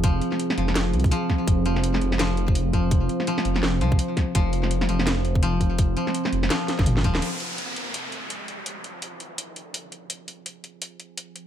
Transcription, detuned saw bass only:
X:1
M:4/4
L:1/16
Q:"Swing 16ths" 1/4=167
K:Fm
V:1 name="Detuned saw bass" clef=bass
F,,,2 z4 F,,,2 F,,,2 C,,2 z4 | F,,,6 F,,,8- F,,,2- | F,,,2 z4 F,,,2 F,,,2 C,,2 z4 | F,,,6 F,,,8- F,,,2- |
F,,,2 z4 F,,,2 z3 G,,,3 E,,,2 | z16 | z16 | z16 |]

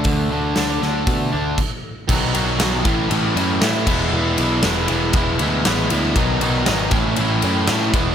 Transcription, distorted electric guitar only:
X:1
M:4/4
L:1/8
Q:1/4=118
K:A
V:1 name="Distorted electric guitar"
[D,A,D] D, D D, A, D z2 | [B,,^D,F,B,F] [B,,D,F,B,F] [B,,D,F,B,F] [A,,E,A,CE] [A,,E,A,CE] [A,,E,A,CE] [A,,E,A,CE] [E,G,B,E] | [E,G,B,E] [E,G,B,E] [E,G,B,E] [E,G,B,E] [E,G,B,E] [E,G,B,E] [E,G,B,E] [E,G,B,E] | [B,,^D,F,B,^D] [B,,D,F,B,D] [B,,D,F,B,D] [A,,E,A,CE] [A,,E,A,CE] [A,,E,A,CE] [A,,E,A,CE] [E,G,B,E] |]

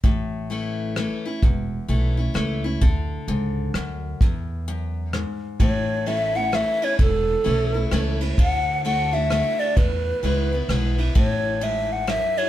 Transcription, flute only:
X:1
M:3/4
L:1/8
Q:"Swing" 1/4=130
K:A
V:1 name="Flute"
z6 | z6 | z6 | z6 |
c2 e f e c | A4- A z | f2 f e2 d | B4- B z |
c2 e f e c |]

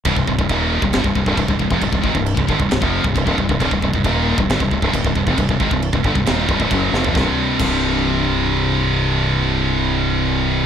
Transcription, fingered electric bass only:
X:1
M:4/4
L:1/16
Q:1/4=135
K:Cm
V:1 name="Fingered electric bass" clef=bass
C,,, C,,, C,,, C,,, E,,,3 C,,, G,,, C,,, C,,, C,,, C,,, C,,, C,,, F,,, | C,,, C,,, A,,, C,,,2 C,,, G,,, C,,, C,,, F,,,2 C,,, C,,, C,,, C,,, C,,, | C,,, C,,, C,,, C,,, E,,,3 C,,, G,,, C,,, C,,, C,,, C,,, C,,, C,,, F,,, | C,,, C,,, A,,, C,,,2 C,,, G,,, C,,, E,,,2 C,,, _D,,, ^F,,,2 =F,,,2 |
C,,, z3 C,,,12- | C,,,16 |]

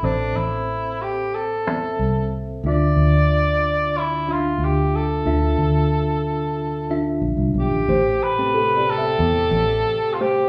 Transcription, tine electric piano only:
X:1
M:4/4
L:1/16
Q:1/4=92
K:Am
V:1 name="Tine electric piano"
[CAc]6 z4 [CAe]4- [CAe] z | [DFe]6 z4 [DFe]4- [DFe] z | [DFe]6 z4 [DFe]4- [DFe] z | [A,Gc]2 z [A,CG]6 z4 z [A,Gc]2 |]
V:2 name="Tine electric piano" clef=bass
[A,,,A,,]16 | [D,,D,]16 | [D,,D,]16 | [A,,,A,,]16 |]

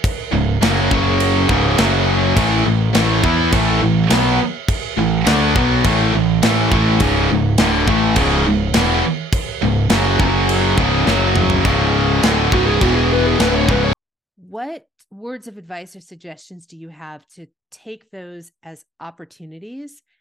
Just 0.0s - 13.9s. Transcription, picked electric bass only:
X:1
M:4/4
L:1/8
Q:1/4=103
K:C#phr
V:1 name="Picked electric bass" clef=bass
z C,,, F,,, F,,,2 C,,, F,,,2 | A,,, A,,, A,,, E,, A,,, A,,, B,,, z | z A,,, D,, B,,, A,,, A,,, A,,, A,,, | C,,, C,,, D,,, A,,, C,,, C,,, E,,, z |
z C,,, F,,, F,,,2 C,,, F,,,2 | [K:C#m] C,,,2 =D,,, C,,, E,,,2 D,,, C,,, |]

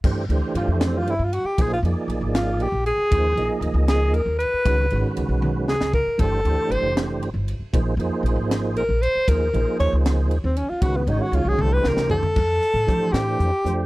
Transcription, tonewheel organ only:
X:1
M:6/8
L:1/16
Q:3/8=78
K:Gm
V:1 name="Tonewheel organ"
[=E,A,DGc]2 [E,A,DGc]6 z4 | [F,B,E_Ac]2 [F,B,EAd]6 z4 | [F,B,E_Ac]2 [F,B,EAe]6 z4 | [E,_A,_D_G_c]2 [E,A,DGc]6 z4 |
[=E,A,DGc]2 [E,A,DGc]6 z4 | [F,B,E_Ac]2 [F,B,EAc]6 z4 | [F,B,E_Ac]2 [F,B,EAc]6 z4 | [E,_A,_D_G_c]2 [E,A,DG_d]4 [=E,=A,=D=G=c]4- [E,A,DGc] z |
[K:F] z4 [E,A,DGc]4- [E,A,DGc] z [F,A,DGc]2 |]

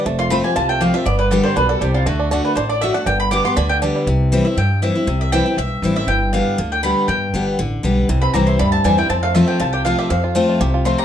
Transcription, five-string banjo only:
X:1
M:4/4
L:1/8
Q:1/4=239
K:C
V:1 name="Five-string banjo"
A, F C G F A, G A, | B, G, G G, D G, D G, | A, D D D D D A, D | D,2 G B, D D, D G, |
z8 | z8 | z8 | z8 |
E, C G E G, C G, E | C A, F F, F G F G | C F A, F G F A, G |]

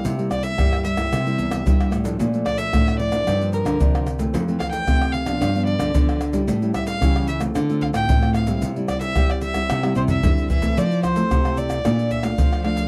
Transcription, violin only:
X:1
M:4/4
L:1/16
Q:1/4=112
K:F
V:1 name="Violin"
z2 d e3 e8 z2 | z2 d e3 d4 B4 z2 | z2 f g3 f4 d4 z2 | z2 e f3 e2 z2 f g3 f2 |
z2 d e2 d e4 c e3 e2 | d2 c4 d4 e f3 f2 |]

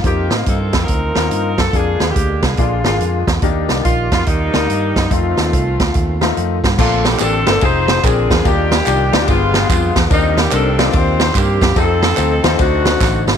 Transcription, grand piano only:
X:1
M:4/4
L:1/8
Q:"Swing" 1/4=144
K:Bb
V:1 name="Grand piano"
[B,CEF]2 z3 [B,CEF]2 z | [B,DF_A]2 z2 [B,DFA] [B,DFA]2 z | [B,DEG]2 z3 [B,EBd]2 z | [A,CEF]2 z3 [A,CEF]2 z |
[B,CDA] z [B,CDG] [B,CDA] [CEF_A]2 [CDAB]2 | [DEFG] z [DEFG] [DEFG] [=B,FG_A]3 z | [CDEB] z [CDEB] [E,CDF]2 z3 | [CEFA] z [CEFA] [CEFc] [DE^Fc]3 z |]
V:2 name="Grand piano" clef=bass
z8 | z4 B,,3 z | E,3 z4 z | z8 |
B,,3 z3 B,,2 | E,3 z G,,3 z | E,3 z4 z | z4 D,3 z |]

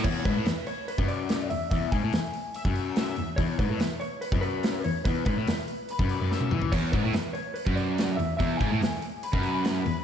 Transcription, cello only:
X:1
M:4/4
L:1/16
Q:1/4=144
K:Emix
V:1 name="Cello" clef=bass
E,,2 G,, A,, E,,2 z3 F,,4- F,, E,,2 | E,,2 G,, A,, E,,2 z3 F,,4- F,, E,,2 | E,,2 G,, A,, E,,2 z3 F,,4- F,, E,,2 | E,,2 G,, A,, E,,2 z3 F,,2 F,,3 E,,2 |
E,,2 G,, A,, E,,2 z3 F,,4- F,, E,,2 | E,,2 G,, A,, E,,2 z3 F,,4- F,, E,,2 |]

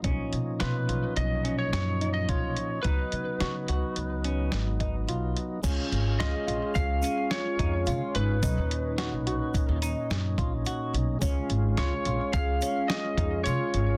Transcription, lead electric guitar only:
X:1
M:5/4
L:1/16
Q:1/4=107
K:C#mix
V:1 name="Lead electric guitar"
z4 B4 d3 c c3 d c4 | B16 z4 | z4 d4 e4 c6 B2- | B8- B2 z8 z2 |
z4 c4 e4 d4 c4 |]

